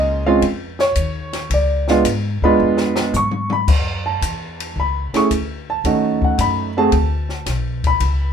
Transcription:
Already playing: C#2 G#3 A#3 C#4 F4 D#5
0.26 G#3 C4 C#4 F4 F5
0.42 F2, kick, ride
0.79 C#5, snare
0.96 D#2, kick, hi-hat pedal, ride
1.33 snare, ride
1.50 C#2 D5, kick, ride
1.88 G#3 B3 D4 F4 F5, snare
2.05 G#2, kick, hi-hat pedal, ride
2.42 G#3 B3 D4 F4 B5, muted upright bass stroke, kick
2.60 F2
2.77 snare
2.96 snare
3.13 G#2 C#6, hi-hat pedal, mid tom
3.31 mid tom
3.50 B5, mid tom
3.68 F#2, kick, crash
4.06 A5
4.21 E2, kick, hi-hat pedal, ride
4.60 ride
4.76 C#2 B5, kick
5.13 A3 C#4 E4 G#4 C#6, muted upright bass stroke, snare, ride
5.30 D2, kick, hi-hat pedal, ride
5.70 A5
5.84 D#2 A3 C#4 D#4 F#4, kick, ride
6.22 F#5, kick
6.38 F#2 B5, kick, hi-hat pedal, ride
6.77 A3 C4 F#4 G#4 A5
6.92 D2, kick, ride
7.29 snare
7.46 B1, kick, snare, hi-hat pedal, ride
7.84 B5, kick, ride
8.00 C#2, kick, ride

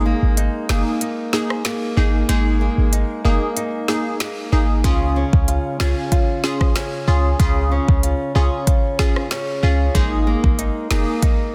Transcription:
Already playing: G#1 G#3 A#3 D#4 G#4
0.06 A#3
0.22 G#1
0.37 D#4, closed hi-hat
0.69 F#1 A#3 D#4 G#4, finger snap, snare
1.01 D#4, closed hi-hat
1.33 A#3 D#4 G#4, snare
1.50 cross-stick
1.65 A#3, finger snap, snare, closed hi-hat
1.97 G#1 A#3 D#4 G#4
2.29 G#1 G#3 A#3 D#4 G#4, closed hi-hat
2.61 A#3
2.78 G#1
2.93 D#4, closed hi-hat
3.25 F#1 A#3 D#4 G#4
3.57 D#4, closed hi-hat
3.88 A#3 D#4 G#4, snare
4.20 A#3, finger snap, snare, closed hi-hat
4.52 G#1 A#3 D#4 G#4
4.84 C#2 C#3 C#4 F4 G#4, kick, closed hi-hat
5.16 C#4
5.33 C#2, kick
5.48 F4, closed hi-hat
5.80 C2 C#4 F4 G#4, finger snap, snare
6.12 F4, kick, closed hi-hat
6.44 C#4 F4 G#4, snare
6.61 kick, cross-stick
6.76 C#4, finger snap, snare, closed hi-hat
7.07 C#2 C#4 F4 G#4
7.39 C#2 C#3 C#4 F4 G#4, kick, closed hi-hat
7.72 C#4
7.88 C#2, kick
8.03 F4, closed hi-hat
8.35 C2 C#4 F4 G#4
8.67 F4, kick, closed hi-hat
8.99 C#4 F4 G#4, kick, snare
9.16 cross-stick
9.31 C#4, finger snap, snare, closed hi-hat
9.63 C#2 C#4 F4 G#4
9.95 G#1 G#3 A#3 D#4 G#4, kick, closed hi-hat
10.27 A#3
10.44 G#1, kick
10.59 D#4, closed hi-hat
10.90 F#1 A#3 D#4 G#4, finger snap, snare
11.22 D#4, kick, closed hi-hat

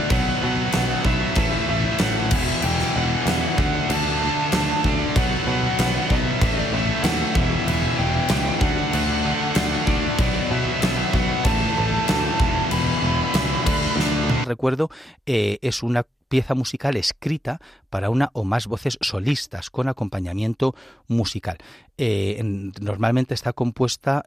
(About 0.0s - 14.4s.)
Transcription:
Already playing: D5
0.10 B1 B2 F#3 B3 F#5, kick, crash
0.42 B2 F#3 B3 F#5
0.72 B1 B2 F#3 B3, snare, crash
1.05 B1 B2 F#3 B3 E5, kick
1.35 A1 A2 E3 A3, kick, crash
1.67 A1 A2 E3 A3 E5
1.98 A1 A2 E3 A3 F#5, snare, crash
2.31 E1 E2 B2 E3, kick, crash
2.35 E5
2.62 E1 E2 B2 E3 G5, crash
2.79 snare
2.96 E1 E2 B2 E3 F#5
3.25 E2 B2 E3, snare, crash
3.58 D2 D3 A3 D4 F#5, kick
3.90 D2 D3 A3 D4 A5, crash
4.22 D3 A3 D4
4.52 D2 D3 A3 D4, snare, crash
4.84 D2 D3 A3 D4 D5, kick
5.16 B1 B2 F#3 B3 F#5, kick, crash
5.47 B2 F#3 B3 F#5
5.79 B1 B2 F#3 B3, snare, crash
6.09 B1 B2 F#3 B3 E5, kick
6.41 A1 A2 E3 A3, kick, crash
6.59 D5
6.72 A1 A2 E3 A3 E5
7.03 D#2 A2 E3 A3 F#5, snare, crash
7.35 E1 E2 B2 E3 E5, kick
7.65 E1 E2 E5, crash
7.69 B2 E3
7.97 E1 E2 B2 E3 G5
8.28 C#2 E2 B2 E3, snare, crash
8.60 D2 D3 A3 D4 F#5, kick
8.91 D2 D3 A3 D4 F#5, crash
9.24 D3 A3 D4
9.55 D2 D3 A3 D4, snare, crash
9.86 D2 D3 A3 D4 D5, kick
10.18 B1 B2 F#3 B3, kick, crash
10.50 B2 F#3 B3 E5
10.82 B1 B2 F#3 B3, snare, crash
11.13 B1 B2 F#3 B3 F#5, kick
11.44 A1 A2 E3 A3 A5, kick, crash
11.77 A1 A2 E3 A3
12.07 D2 A2 E3 A3, snare, crash
12.39 E1 E2 B2 E3, kick
12.71 E1 E2 B2 E3 B5, crash
13.02 E1 E2 B2 E3
13.34 C#2 E2 B2 E3, snare, crash
13.66 D2 D3 A3 D4, kick, crash
13.96 D2 D3 A3, snare
14.00 D4
14.30 D3 A3 D4, high tom

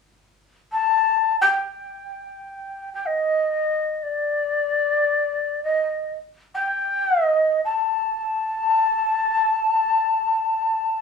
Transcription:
0.72 A5
1.41 G5
2.93 G5
3.06 D#5
4.03 D5
5.63 D#5
6.54 G5
7.25 D#5
7.64 A5

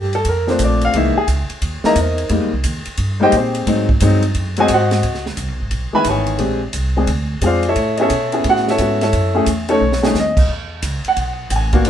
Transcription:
Already playing: G2 G4
0.13 A4, ride
0.25 F2, kick, ride
0.29 A#4
0.47 F3 A3 C4 D4 C5, snare
0.59 A#1, kick, hi-hat pedal, ride
0.64 D5
0.81 F5, ride
0.94 C2 E3 G#3 A#3 D#4 E5, kick, ride
1.18 G#4
1.28 C#2, kick, hi-hat pedal, ride
1.50 muted upright bass stroke, ride
1.62 D#2, kick, ride
1.84 E3 G#3 A#3 D#4 A#4 D#5 E5 A#5, muted upright bass stroke, snare
1.95 E2, kick, hi-hat pedal, ride
2.01 D#4 A#4 C5
2.18 ride
2.29 F2 G3 G#3 A#3 D#4, kick, ride
2.41 D#2
2.53 C2
2.64 D#2, kick, hi-hat pedal, ride
2.86 muted upright bass stroke, ride
2.97 G2, kick, ride
3.20 G3 G#3 A#3 D#4 G4 C5 D#5 G5
3.32 A#2, kick, hi-hat pedal, ride
3.36 C4 G4 C5
3.55 ride
3.67 G#2 F#3 G#3 C4 D#4, kick, ride
3.89 kick
4.00 G2 F#3 G#3 C4 D#4, kick, hi-hat pedal, ride
4.22 ride
4.35 F#2, kick, ride
4.57 F#3 G#3 C4 F#4 G#5, ride
4.61 G#4 C5 D#5
4.68 G#2, kick, hi-hat pedal, ride
4.73 F#4 C5 D#5 F#5
4.91 snare, ride
5.03 C#2, kick, ride
5.14 snare
5.26 snare
5.37 C2, kick, hi-hat pedal, ride
5.48 B1
5.60 G#1
5.71 B1, kick, ride
5.93 D#3 E3 G#3 B3 B4 E5 G#5 B5, muted upright bass stroke
6.04 G#1, kick, hi-hat pedal, ride
6.09 G#4 C#5 E5 G#5
6.27 ride
6.38 A#1 G#3 C4 D4 G4, kick, ride
6.73 C2, kick, hi-hat pedal, ride
6.96 G#3 C4 D4 G#4
7.07 D2, kick, ride
7.41 F2 G#3 C4 D4 G#4, kick, hi-hat pedal, ride
7.46 F4 C5 D5 F5
7.63 ride
7.68 E4 A4 C#5 E5
7.76 A2, kick, ride
7.97 B3 C#4 E4 G#4, ride
8.02 A4 C#5 E5
8.10 B2, kick, hi-hat pedal, ride
8.32 B3 C#4 E4 G#4, ride
8.44 A2, kick, ride
8.49 F#4 F#5
8.56 snare
8.68 E4 A4 C#5 E5, snare
8.78 G#2 B3 C#4 E4 F#4, kick, hi-hat pedal, ride
9.01 E4 A4 C#5 E5, snare, ride
9.13 F#2, kick, ride
9.34 A3 C#4 E4 G#4
9.46 E2, kick, hi-hat pedal, ride
9.69 A3 C#4 D#4 A4 C#5, ride
9.81 B1
9.92 snare
10.03 A3 C#4 D#4 G#4, snare
10.14 D#2, snare, hi-hat pedal
10.19 D#5
10.37 kick, crash
10.49 E2, kick
10.82 C#2, kick, hi-hat pedal, ride
11.04 F#5, muted upright bass stroke, ride
11.17 B1, kick, ride
11.50 A1 G5, kick, hi-hat pedal, ride
11.56 G#5
11.73 A#3 B3 D4 F#4, kick, ride
11.85 G#1 B3 C4 D#4, ride

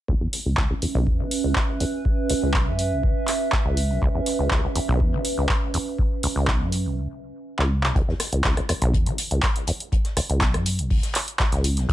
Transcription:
0.08 C#2 C#4, kick
0.21 E2
0.33 E5, open hi-hat
0.46 C#2
0.53 B4
0.57 C#2, kick, clap
0.70 C#2
0.82 E2, open hi-hat
0.95 B1
1.07 E2, kick
1.20 E3
1.31 open hi-hat
1.44 C#2
1.55 kick, clap
1.80 E2, open hi-hat
2.05 kick
2.30 C#2, open hi-hat
2.42 C#2
2.54 B1, kick, clap
2.67 F#2
2.79 open hi-hat
2.92 B1
3.03 C#2, kick
3.28 clap, open hi-hat
3.52 kick, clap
3.65 C#2
3.77 open hi-hat
3.90 B1
4.02 C#2, kick
4.15 E2
4.26 open hi-hat
4.39 C#2
4.51 C#2, kick, clap
4.64 C#2
4.75 E2, open hi-hat
4.88 B1
5.00 E2, kick
5.13 E3
5.25 open hi-hat
5.38 C#2
5.49 kick, clap
5.74 E2, open hi-hat
5.99 kick
6.23 C#2, open hi-hat
6.36 C#2
6.47 B1, kick, clap
6.61 F#2
6.72 open hi-hat
6.85 B1
6.97 C#2
7.59 C#2, clap
7.83 B1, clap
7.95 C#2, kick, closed hi-hat
8.08 E2, snare
8.20 cross-stick, snare, closed hi-hat, open hi-hat
8.33 C#2, closed hi-hat
8.44 C#2, kick, snare, clap, closed hi-hat
8.57 C#2, cross-stick, closed hi-hat
8.69 E2, cross-stick, closed hi-hat, open hi-hat
8.82 B1, closed hi-hat
8.94 E2, kick, closed hi-hat
9.06 E3, closed hi-hat
9.18 closed hi-hat, open hi-hat
9.31 C#2, closed hi-hat
9.43 kick, snare, clap, closed hi-hat
9.56 closed hi-hat
9.67 E2, closed hi-hat, open hi-hat
9.80 closed hi-hat
9.92 kick, closed hi-hat
10.05 snare, closed hi-hat
10.17 C#2, cross-stick, closed hi-hat, open hi-hat
10.29 C#2, closed hi-hat
10.41 B1, kick, snare, clap, closed hi-hat
10.54 F#2, cross-stick, closed hi-hat
10.66 closed hi-hat, open hi-hat
10.79 B1, closed hi-hat
10.90 C#2, kick, open hi-hat
11.03 snare, closed hi-hat
11.15 clap, closed hi-hat, open hi-hat
11.28 closed hi-hat
11.39 kick, snare, clap, closed hi-hat
11.52 C#2, snare, closed hi-hat
11.64 closed hi-hat, open hi-hat
11.77 B1, snare, closed hi-hat
11.89 C#2, kick

